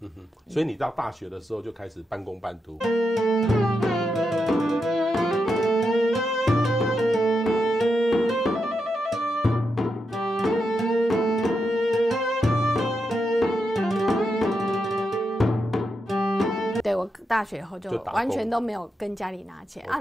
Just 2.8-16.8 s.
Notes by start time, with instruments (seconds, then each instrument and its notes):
2.84 oud A#3, kamancheh A#4
3.16 oud A3, kamancheh A4
3.43 oud F3
3.49 oud G3, kamancheh G4, darbuka dum, frame drum
3.82 oud F3, kamancheh F4, darbuka tek, frame drum
4.15 oud E3, kamancheh E4, darbuka ka
4.23 kamancheh F4
4.31 oud E3, kamancheh E4
4.38 oud E3
4.46 oud E3, kamancheh D4, darbuka tek, frame drum
4.53 oud E3
4.60 oud E3
4.65 darbuka ka
4.69 oud E3
4.82 oud E3, kamancheh E4, darbuka ka
5.14 oud F3, kamancheh F4, darbuka tek, frame drum
5.31 oud G3, kamancheh G4
5.47 oud A3, kamancheh A4, darbuka tek, frame drum
5.56 oud G3
5.63 oud A3
5.80 oud A#3, kamancheh A#4
6.13 oud C4, kamancheh C5
6.47 oud D4, kamancheh D5, frame drum, darbuka dum
6.65 oud C4, kamancheh C5
6.80 darbuka tek, frame drum
6.97 oud A#3, kamancheh A#4
7.14 oud A3, kamancheh A4, darbuka ka
7.46 kamancheh A4, darbuka tek, frame drum
7.63 darbuka ka
7.80 oud A#3, kamancheh A#4
8.12 darbuka tek, frame drum
8.29 oud C4, kamancheh C5
8.46 kamancheh D5, darbuka tek, frame drum
8.55 kamancheh E5
8.63 kamancheh D5
8.71 kamancheh E5
8.79 kamancheh D5
8.86 kamancheh E5
8.95 kamancheh D5
9.05 kamancheh E5
9.12 oud D4, kamancheh D5, darbuka ka
9.45 darbuka dum, frame drum
9.78 darbuka tek, frame drum
10.11 oud G3, kamancheh G4, darbuka ka
10.39 oud G3
10.44 oud A3, kamancheh A4, darbuka tek, frame drum
10.52 kamancheh A#4
10.60 kamancheh A4
10.77 oud A#3, kamancheh A#4, darbuka ka
11.10 oud A3, kamancheh A4, darbuka tek, frame drum
11.38 oud A3
11.43 oud A#3, kamancheh A#4, darbuka tek, frame drum
11.93 oud A#3
12.11 oud C4, kamancheh C5
12.43 oud D4, kamancheh D5, darbuka dum, frame drum
12.76 oud C4, kamancheh C5, darbuka tek, frame drum
13.03 kamancheh C5
13.09 oud A#3, kamancheh A#4, darbuka ka
13.42 kamancheh A4, darbuka tek, frame drum
13.75 oud G3, kamancheh G4, darbuka ka
13.83 kamancheh F4
13.91 oud G3, kamancheh G4
13.96 oud G3 A3
14.08 oud A3, kamancheh A4, darbuka tek, frame drum
14.41 oud G3, kamancheh G4, darbuka tek, frame drum
14.52 oud G3
14.60 oud G3
14.68 oud G3
14.73 oud G3
14.84 oud G3
14.91 oud G3
14.98 oud G3
15.12 oud A3
15.40 darbuka dum, frame drum
15.73 darbuka tek, frame drum
16.07 oud G3, kamancheh G4, darbuka ka
16.40 oud A3, kamancheh A4, darbuka tek, frame drum
16.74 oud A#3, kamancheh A#4, darbuka ka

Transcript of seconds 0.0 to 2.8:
嗯哼，所以你到大学的时候就开始半工半读。